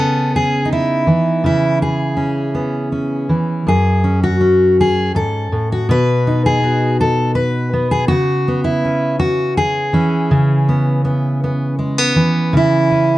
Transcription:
Already playing: C#3 B3 C#4 A4
0.36 G#4
0.65 D#4
0.72 E4
1.07 E3
1.44 C#3 E4
1.82 G#4
2.17 C#4
2.55 B3
2.92 C#4
3.29 E3
3.67 F#2 G#4
4.04 C#4
4.23 F#4
4.41 C#4
4.81 G#4
5.15 G#2 A4
5.52 A2
5.72 F#4
5.89 B2 B4
6.27 D#4
6.46 G#4
6.64 F#4
7.01 A4
7.35 B4
7.73 B3
7.91 G#4
8.08 C#3 F#4
8.48 B3
8.64 E4
8.85 C#4
9.20 F#4
9.57 G#4
9.93 E3 C#4
10.31 C#3
10.69 B3
11.05 B3
11.44 B3
11.79 G#3
11.98 B3
12.16 E3
12.53 C#3 E4
12.91 C#4

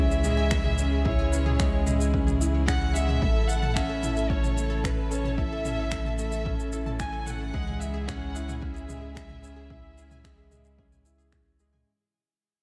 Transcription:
Already playing: C#2 C#3 E3 G#3 C#4 E4 G#4
0.00 E5
0.11 G#4, shaker
0.24 G#3 G#4, mid tom, shaker
0.37 G#5
0.51 B4, finger snap, kick, shaker
0.64 G#4, mid tom
0.78 C#4 G#4, shaker
0.91 G#4
1.05 E4 G#4 C#5, kick, mid tom
1.19 G#5
1.32 C#4 B4, shaker
1.46 G#4, mid tom
1.60 G#3 G#4, finger snap, kick, shaker
1.73 G#4
1.86 G#3 G#4, mid tom, shaker
2.00 G#5, shaker
2.13 C#4 B4, kick
2.27 G#4, mid tom, shaker
2.40 E4, shaker
2.55 C#5
2.68 C#4 G#4 F#5, finger snap, kick, mid tom, shaker
2.82 E5
2.95 G#3 E5, shaker
3.09 E5, mid tom
3.22 A1 C#3 E3 A3 A4, kick, mid tom
3.36 A4
3.48 A4 F#5, shaker
3.62 A5, mid tom
3.76 C#4 E5 A5, finger snap, kick, shaker
3.89 A4
4.03 E4 A4, mid tom, shaker
4.17 A4, shaker
4.30 C#4 A4 C#5, kick
4.43 A5, mid tom, shaker
4.57 A3 A5, shaker
4.70 A4
4.84 A4 B4, finger snap, kick, mid tom, shaker
4.97 A4
5.11 C#4 A4 C#5, shaker
5.25 A5, mid tom
5.38 E4 E5 A5, kick
5.52 A4
5.65 C#4 A4, mid tom, shaker
5.79 A4
5.92 A3 A4, finger snap, kick, shaker
6.05 A5, mid tom
6.18 A3 E5 A5, shaker
6.32 A4, shaker
6.45 C#4 A4, kick, mid tom
6.59 A4, shaker
6.72 E4 A4, shaker
6.86 A5, mid tom
7.00 C#4 G#5 A5, finger snap, kick, shaker
7.12 A4
7.27 A3 A4 F#5, mid tom, shaker
7.40 A4
7.54 C#2 G#3 E4 G#4, kick
7.67 G#5, mid tom
7.81 E5 G#5, shaker
7.94 G#4
8.07 C#4 G#4 F#5, finger snap, kick, mid tom, shaker
8.21 G#4
8.35 E4 G#4, shaker
8.48 G#5, mid tom, shaker
8.61 C#4 E5 G#5, kick
8.74 G#4, shaker
8.88 G#3 G#4, mid tom, shaker
9.01 G#4
9.15 G#4, finger snap, kick, shaker
9.29 G#5, mid tom
9.43 C#4 G#5, shaker
9.56 G#4
9.70 E4 G#4, kick, mid tom
9.84 G#4
9.98 C#4 G#4, shaker
10.11 G#5, mid tom, shaker
10.24 G#3 G#5, finger snap, kick, shaker
10.38 G#4
10.51 G#3 G#4, mid tom, shaker
10.65 G#4, shaker
10.78 C#4 G#4, kick
10.92 G#5, mid tom, shaker
11.05 E4 G#5, shaker
11.18 G#4, shaker
11.32 C#4 G#4, finger snap, kick, mid tom, shaker
11.46 G#4
11.59 G#3 G#4, shaker
11.73 G#5, mid tom

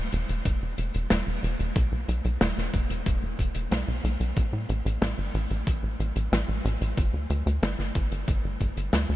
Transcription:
0.12 E1, closed hi-hat
0.29 E1, closed hi-hat
0.45 E1, kick, closed hi-hat
0.62 E1
0.78 E1, closed hi-hat
0.94 E1, closed hi-hat
1.10 E1, snare, closed hi-hat
1.27 E1
1.43 E1, closed hi-hat
1.59 E1, closed hi-hat
1.76 B1, kick, closed hi-hat
1.92 B1
2.08 B1, closed hi-hat
2.25 B1, closed hi-hat
2.41 E1, snare, closed hi-hat
2.57 E1, snare
2.74 E1, kick, closed hi-hat
2.90 E1, closed hi-hat
3.06 E1, kick, closed hi-hat
3.23 E1
3.39 E1, kick, closed hi-hat
3.55 E1, closed hi-hat
3.71 B1, snare, closed hi-hat
3.88 B1
4.04 B1, closed hi-hat
4.20 B1, closed hi-hat
4.37 A1, kick, closed hi-hat
4.53 A2
4.69 A1, closed hi-hat
4.85 A1, closed hi-hat
5.02 A1, snare, closed hi-hat
5.18 G1
5.34 A1, closed hi-hat
5.50 A1, closed hi-hat
5.67 A1, kick, closed hi-hat
5.83 A1
6.00 A1, closed hi-hat
6.16 A1, closed hi-hat
6.32 A1, snare, closed hi-hat
6.48 A1
6.65 A1, closed hi-hat
6.81 A1, closed hi-hat
6.98 G1, kick, closed hi-hat
7.14 D2
7.30 D2, closed hi-hat
7.46 D2, closed hi-hat
7.63 G1, snare, closed hi-hat
7.79 G1, snare
7.95 G1, kick, closed hi-hat
8.12 G1, closed hi-hat
8.28 G1, kick, closed hi-hat
8.44 G1
8.60 G1, kick, closed hi-hat
8.77 G1, closed hi-hat
8.93 D2, snare, closed hi-hat
9.09 D2

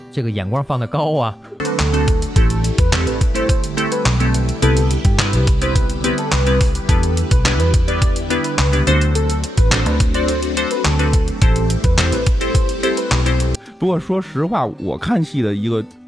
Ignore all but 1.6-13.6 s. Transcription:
Already playing: D3 F#3 A3 C4 D4 F#4 A4, downlifter
1.65 B4, closed hi-hat
1.79 D2 A4, snare, clap, closed hi-hat
1.93 A3 C4 D4 F#4 A4, closed hi-hat
2.08 kick, closed hi-hat
2.22 closed hi-hat
2.36 A1 G3 A3 C4 E4 G4 A4, kick, closed hi-hat
2.50 closed hi-hat
2.64 closed hi-hat
2.78 E2 B4, kick, closed hi-hat
2.92 A3 C4 E4 G4 A4, snare, clap, closed hi-hat
3.07 A1 B4, closed hi-hat
3.21 kick, closed hi-hat
3.35 A3 C4 E4 G4 A4 C5, closed hi-hat
3.49 C5, kick, closed hi-hat
3.64 closed hi-hat
3.77 A3 C4 E4 G4 A4, closed hi-hat
3.92 B4, closed hi-hat
4.05 B1, snare, clap, closed hi-hat
4.20 A3 C4 E4 G4 A4, closed hi-hat
4.34 closed hi-hat
4.49 closed hi-hat
4.62 C2 B3 C4 E4 G4 A4 B4, closed hi-hat
4.77 closed hi-hat
4.91 closed hi-hat
5.05 G2 G4, kick, closed hi-hat
5.19 B3 C4 E4 G4 B4, snare, clap, closed hi-hat
5.33 C2 B4, closed hi-hat
5.47 kick, closed hi-hat
5.62 B3 C4 E4 G4 B4 C5, closed hi-hat
5.75 B4, kick, closed hi-hat
5.90 closed hi-hat
6.04 B3 C4 E4 G4 B4, closed hi-hat
6.18 A4, closed hi-hat
6.32 C2 B4, snare, clap, closed hi-hat
6.46 B3 C4 E4 G4 B4, closed hi-hat
6.61 kick, open hi-hat
6.75 closed hi-hat
6.89 E2 D3 B3 D4 E4 G4 A4 B4, kick, closed hi-hat
7.03 closed hi-hat
7.17 closed hi-hat
7.31 B1 B4, kick, closed hi-hat
7.45 B3 D4 E4 G4 B4, snare, clap, closed hi-hat
7.59 E2 B4, closed hi-hat
7.74 kick, closed hi-hat
7.88 B3 D4 E4 G4 B4 D5, closed hi-hat
8.02 D5, kick, closed hi-hat
8.16 closed hi-hat
8.30 B3 D4 E4 G4 B4, closed hi-hat
8.44 B4, closed hi-hat
8.58 C#2, snare, clap, closed hi-hat
8.73 B3 D4 E4 G4 B4, closed hi-hat
8.87 D2 F#3 A3 C4 D4 F#4 A4 C5, closed hi-hat
9.01 closed hi-hat
9.15 A4, closed hi-hat
9.30 closed hi-hat
9.44 closed hi-hat
9.57 A1 B4, kick, closed hi-hat
9.71 C4 D4 F#4 A4 C5, snare, clap, closed hi-hat
9.86 D2 B4, closed hi-hat
10.00 kick, closed hi-hat
10.14 C4 D4 F#4 A4 C5 D5, closed hi-hat
10.28 C5, closed hi-hat
10.43 closed hi-hat
10.57 C4 D4 F#4 A4 C5, closed hi-hat
10.71 B4, closed hi-hat
10.84 D2 A4, snare, clap, closed hi-hat
10.99 C4 D4 F#4 A4 B4, closed hi-hat
11.13 kick, closed hi-hat
11.28 closed hi-hat
11.41 A1 G3 C4 E4 G4 A4 C5, kick, closed hi-hat
11.56 closed hi-hat
11.70 closed hi-hat
11.84 E2 B4, kick, closed hi-hat
11.98 C4 E4 G4 A4 C5, snare, clap, closed hi-hat
12.12 A1 B4, closed hi-hat
12.26 kick, closed hi-hat
12.41 C4 E4 G4 A4 C5, closed hi-hat
12.55 C5, kick, closed hi-hat
12.69 closed hi-hat
12.83 C4 E4 G4 A4 C5, closed hi-hat
12.97 B4, closed hi-hat
13.11 B1, snare, clap, closed hi-hat
13.26 C4 E4 G4 A4 C5, closed hi-hat
13.40 closed hi-hat

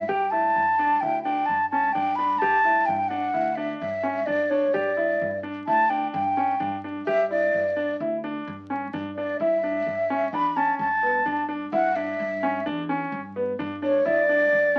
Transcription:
0.08 G2 G4 G5
0.31 E4 A5
0.56 G2
0.79 D4
1.00 D2 E4 G5
1.23 D4 G5
1.46 G2 A5
1.70 C#4 A5
1.93 G2 D4 G5
2.16 D4 B5
2.39 G2 G4 A5
2.65 E4
2.86 G2 G5
3.08 D4 F#5
3.34 D2 E4
3.55 D4 E5
3.79 G2 E5
4.03 C#4
4.26 G2 D4 D5
4.50 D4 C#5
4.73 G2 G4 D5
4.97 E4
5.21 G2
5.43 D4
5.67 D2 E4 A5
5.89 D4 G5
6.12 G2 G5
6.37 C#4
6.60 G2 D4
6.84 D4
7.07 G2 G4 E5
7.30 E4 D5
7.54 G2
7.76 D4
8.00 D2 E4
8.24 D4
8.47 G2
8.70 C#4
8.93 G2 D4
9.16 D4 D5
9.40 G2 E4 E5
9.63 D4
9.86 G2
10.10 C#4
10.33 E2 D4 B5
10.56 C#4 A5
10.79 G2 A5
11.03 B3
11.26 G2 D4
11.49 D4
11.72 G2 E4 F#5
11.96 D4 E5
12.20 G2
12.43 C#4
12.66 E2 D4
12.89 C#4
13.12 G2
13.36 B3
13.59 G2 D4
13.82 D4 C#5
14.05 G2 E4 D5
14.29 D4
14.53 G2

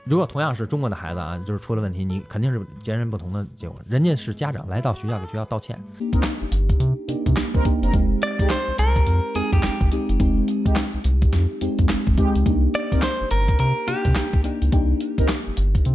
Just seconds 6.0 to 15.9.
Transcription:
Already playing: A#3 D4 D#4 G4
6.13 G1 C4 D#4 A#4, kick, closed hi-hat
6.23 snare, clap, closed hi-hat
6.41 G1
6.52 G1, closed hi-hat
6.69 kick, closed hi-hat
6.80 C3, closed hi-hat
7.08 C3 A#3 D4 D#4 G4, closed hi-hat
7.26 C3, kick, closed hi-hat
7.36 C2, snare, clap, closed hi-hat
7.54 C2 C4 D#4 A#4, kick
7.65 A#3 D4 D#4 G4, kick, closed hi-hat
7.82 F#1 C4 D#4 A#4, closed hi-hat
7.93 F1 G#3 C4 D#4 G4, kick, closed hi-hat
8.22 D5, closed hi-hat
8.39 C2 G#3 D#4 G4, kick, closed hi-hat
8.49 C5, snare, clap, closed hi-hat
8.68 C2
8.78 C2 A#4, closed hi-hat
8.96 kick, closed hi-hat
9.07 F2, closed hi-hat
9.35 F2 G#3 C4 D#4 G4 G#4, closed hi-hat
9.52 F2 G4, kick, closed hi-hat
9.63 G1, snare, clap, closed hi-hat
9.81 G1, kick
9.91 G#3 C4 D#4 G4, closed hi-hat
10.09 F#1, closed hi-hat
10.20 F1 G#3 C4 D#4 G4, kick, closed hi-hat
10.48 closed hi-hat
10.65 C2 G#3 D#4 G4, kick, closed hi-hat
10.75 snare, clap, closed hi-hat
10.94 C2
11.04 C2, closed hi-hat
11.22 kick, closed hi-hat
11.33 F2, snare, closed hi-hat
11.61 F2 G#3 C4 D#4 G4, closed hi-hat
11.79 F2, kick, closed hi-hat
11.89 G1, snare, clap, closed hi-hat
12.07 G1, kick
12.17 G#3 C4 D#4 G4, kick, closed hi-hat
12.35 C#2, closed hi-hat
12.46 C2 A#3 D4 D#4 G4, kick, closed hi-hat
12.74 D5, closed hi-hat
12.92 G1 C4 D#4 A#4, kick, closed hi-hat
13.02 C5, snare, clap, closed hi-hat
13.21 G1
13.31 G1 A#4, closed hi-hat
13.48 kick, closed hi-hat
13.59 C3 A#4, closed hi-hat
13.87 C3 A#3 D4 D#4 G4, closed hi-hat
14.05 C3, kick, closed hi-hat
14.15 C2, snare, clap, closed hi-hat
14.33 C2, kick
14.44 A#3 D4 D#4 G4, closed hi-hat
14.62 C#2, closed hi-hat
14.72 C2 A#3 D4 D#4 G4, kick, closed hi-hat
15.01 closed hi-hat
15.18 G1 C4 D#4 A#4, kick, closed hi-hat
15.28 snare, clap, closed hi-hat
15.47 G1
15.57 G1, closed hi-hat
15.75 kick, closed hi-hat
15.85 C3, closed hi-hat

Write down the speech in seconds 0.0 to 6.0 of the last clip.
如果同样是中国的孩子啊，就是出了问题，你肯定是截然不同的结果。人家是家长来到学校给学校道歉，